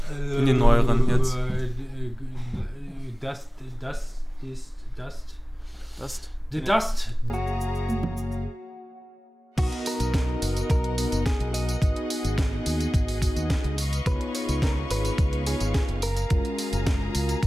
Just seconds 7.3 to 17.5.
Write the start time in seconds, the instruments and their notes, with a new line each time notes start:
Already playing: fingered electric bass F#1, analog polysynth A#3 F#4 G#4 C#5 F5, string section G#4 F5 A#5
7.33 clean electric guitar F#4, cabasa
7.47 cabasa
7.61 cabasa
7.75 cabasa
7.89 high conga, cabasa
8.03 high bongo, low conga
8.17 cabasa
8.32 cabasa
9.57 fingered electric bass B1, analog polysynth B3 D#4 F#4 A#4 D#5, clean electric guitar F#4, string section A#4 D#5 F#5, kick, closed hi-hat, crash, tambourine
9.72 closed hi-hat
9.86 clean electric guitar A#4, open hi-hat, tambourine
10.00 fingered electric bass B1, closed hi-hat, tambourine
10.14 kick, snare, closed hi-hat, tambourine
10.42 fingered electric bass F#1, open hi-hat, tambourine
10.57 closed hi-hat, tambourine
10.70 fingered electric bass B1, clean electric guitar A#4, kick, closed hi-hat, tambourine
10.84 closed hi-hat
10.97 analog polysynth B3 D#4 F#4 A#4 D#5, open hi-hat, tambourine
11.12 fingered electric bass F#1, closed hi-hat, tambourine
11.26 clean electric guitar G#4, kick, snare, closed hi-hat, tambourine
11.40 fingered electric bass B1, closed hi-hat
11.54 clean electric guitar D#5, open hi-hat, tambourine
11.69 closed hi-hat, tambourine
11.81 fingered electric bass G#1, analog polysynth B3 D#4 F#4 G#4 D#5, string section G#4, kick, closed hi-hat, tambourine
11.96 closed hi-hat
12.10 open hi-hat, tambourine
12.24 fingered electric bass G#1, closed hi-hat, tambourine
12.38 kick, snare, closed hi-hat, tambourine
12.66 fingered electric bass D#2, open hi-hat, tambourine
12.80 closed hi-hat, tambourine
12.94 fingered electric bass G#1, kick, closed hi-hat, tambourine
13.08 open hi-hat
13.21 analog polysynth B3 D#4 F#4 G#4 D#5, kick, open hi-hat, tambourine
13.36 fingered electric bass D#2, closed hi-hat, tambourine
13.50 kick, snare, closed hi-hat, tambourine
13.64 fingered electric bass C#2, closed hi-hat
13.78 string section B4 F5 C#6, open hi-hat, tambourine
13.93 closed hi-hat, tambourine
14.05 fingered electric bass C#2, analog polysynth B3 D#4 F4 G#4 C#5, clean electric guitar B4, kick, closed hi-hat, tambourine
14.21 closed hi-hat
14.35 clean electric guitar C#5, open hi-hat, tambourine
14.49 fingered electric bass C#2, closed hi-hat, tambourine
14.62 clean electric guitar A#4, kick, snare, closed hi-hat, tambourine
14.90 fingered electric bass G#1, clean electric guitar B4, open hi-hat, tambourine
15.05 closed hi-hat, tambourine
15.18 fingered electric bass C#2, kick, closed hi-hat, tambourine
15.33 closed hi-hat
15.46 analog polysynth B3 D#4 F4 G#4 C#5, clean electric guitar G#4, open hi-hat, tambourine
15.60 fingered electric bass G#1, closed hi-hat, tambourine
15.74 clean electric guitar G#4, kick, snare, closed hi-hat, tambourine
15.89 fingered electric bass F#1, closed hi-hat
16.02 string section G#4 A#5, clean electric guitar A#4, open hi-hat, tambourine
16.17 closed hi-hat, tambourine
16.29 fingered electric bass F#1, analog polysynth G#3 C#4 F4 F#4 A#4, kick, closed hi-hat, tambourine
16.45 closed hi-hat
16.59 open hi-hat, tambourine
16.73 fingered electric bass F#1, closed hi-hat, tambourine
16.87 kick, snare, closed hi-hat, tambourine
17.15 fingered electric bass C#2, open hi-hat, tambourine
17.29 closed hi-hat, tambourine
17.43 fingered electric bass F#1, kick, closed hi-hat, tambourine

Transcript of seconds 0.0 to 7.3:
äh, In den neueren jetzt. äh, äh, Das, das ist. Das. Das? The Dust.